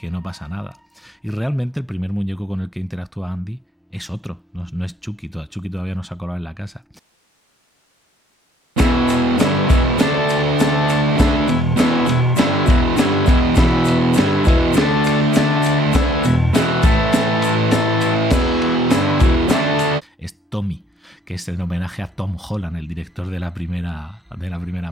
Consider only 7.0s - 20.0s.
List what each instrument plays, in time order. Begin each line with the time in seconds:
8.77 distorted electric guitar E2 B2 E3, transistor combo organ B4 E5, kick, snare, ride, shaker
8.82 transistor combo organ G#5
9.08 ride, shaker
9.38 distorted electric guitar G2 D3 G3, snare, ride, shaker
9.43 transistor combo organ B4 E5 G#5
9.68 distorted electric guitar E2 B2 E3, kick, ride, shaker
9.98 distorted electric guitar D3 A3 D4, transistor combo organ A4 A5, snare, ride, shaker
10.02 transistor combo organ D5
10.29 ride, shaker
10.59 transistor combo organ A4 D5 A5, snare, ride, shaker
10.89 ride, shaker
11.17 distorted electric guitar D3 A3 D4, transistor combo organ B4 E5 G#5, kick, snare, ride, shaker
11.47 distorted electric guitar E2 B2, ride, shaker
11.76 distorted electric guitar E2 B2 E3, transistor combo organ B4 E5 G#5, snare, ride, shaker
12.06 distorted electric guitar E2 B2, ride, shaker
12.36 distorted electric guitar G2 D3 G3, transistor combo organ B4 E5 G#5, snare, ride, shaker
12.66 distorted electric guitar E2 B2 E3, kick, ride, shaker
12.97 distorted electric guitar G2 D3 G3, transistor combo organ B4 E5 G#5, snare, ride, shaker
13.26 distorted electric guitar E2 B2 E3, kick, ride, shaker
13.55 distorted electric guitar E2 B2 E3, transistor combo organ B4 E5, kick, snare, ride, shaker
13.60 transistor combo organ B5
13.85 ride, shaker
14.14 distorted electric guitar G2 D3, transistor combo organ B4 E5, ride, shaker
14.18 distorted electric guitar G3, transistor combo organ G#5, snare
14.45 distorted electric guitar E2 B2 E3, kick, ride, shaker
14.73 distorted electric guitar D3 A3 D4, ride, shaker
14.78 transistor combo organ A4 D5 A5, snare
15.04 ride, shaker
15.33 snare, ride, shaker
15.38 transistor combo organ A4 D5 A5
15.63 ride, shaker
15.93 distorted electric guitar D3 A3 D4, transistor combo organ B4 E5 G#5, kick, snare, ride, shaker
16.24 distorted electric guitar E2 B2, ride, shaker
16.53 distorted electric guitar E2 B2 E3, transistor combo organ B4 E5 F#5, snare, ride, shaker
16.81 distorted electric guitar A2 E3 A3, transistor combo organ A4 E5 A5, kick, ride, shaker
17.13 snare, ride, shaker
17.42 ride, shaker
17.70 transistor combo organ A4 E5 A5, snare, ride, shaker
18.01 ride, shaker
18.30 distorted electric guitar E2 B2 E3, transistor combo organ B4 E5 G#5, kick, snare, crash, shaker
18.62 ride
18.90 distorted electric guitar G2 D3 G3, transistor combo organ B4 E5, snare, ride, shaker
18.94 transistor combo organ G#5
19.20 distorted electric guitar E2 B2 E3, kick, ride, shaker
19.49 distorted electric guitar D3 A3, transistor combo organ D5, snare, ride, shaker
19.54 distorted electric guitar D4, transistor combo organ A4 A5
19.79 ride, shaker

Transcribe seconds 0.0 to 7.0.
que no pasa nada. Y realmente el primer muñeco con el que interactúa Andy es otro, no, es Chucky, Chucky todavía no se ha colado en la casa,